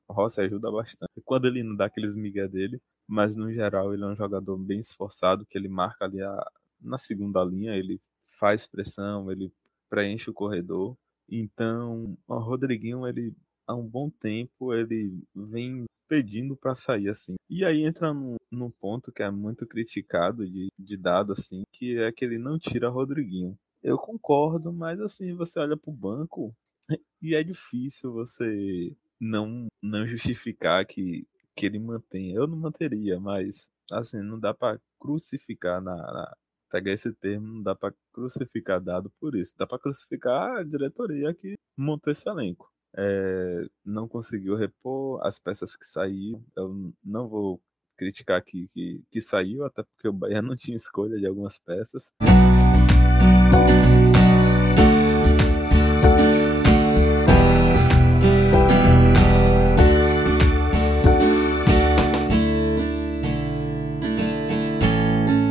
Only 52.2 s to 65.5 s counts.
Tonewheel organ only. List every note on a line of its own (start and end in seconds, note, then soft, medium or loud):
52.20 54.74 D6 medium
52.27 54.75 B4 medium
52.27 54.75 D5 medium
52.27 57.24 F#5 medium
54.78 57.26 A4 medium
54.78 57.26 D5 medium
54.78 57.26 D6 medium
57.28 59.76 B4 medium
57.28 59.76 E5 medium
57.28 59.76 G5 medium
57.28 59.76 E6 medium
59.79 62.27 A4 medium
59.79 62.27 D5 medium
59.79 62.27 F#5 medium
59.79 62.27 D6 medium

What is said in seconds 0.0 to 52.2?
O Rossi ajuda bastante. Quando ele não dá aqueles migué dele, mas no geral ele é um jogador bem esforçado, que ele marca ali a, na segunda linha, ele faz pressão, ele preenche o corredor. Então, o Rodriguinho, ele há um bom tempo, ele vem pedindo para sair assim. E aí entra num, num, ponto que é muito criticado de, de dado assim, que é que ele não tira Rodriguinho. Eu concordo, mas assim, você olha pro banco e é difícil você não não justificar que que ele mantém. Eu não manteria, mas assim, não dá para crucificar na, na pegar esse termo, não dá para crucificar dado por isso. Dá para crucificar a diretoria que montou esse elenco. É, não conseguiu repor as peças que saíram. Eu não vou criticar que, que, que saiu, até porque o Bahia não tinha escolha de algumas peças,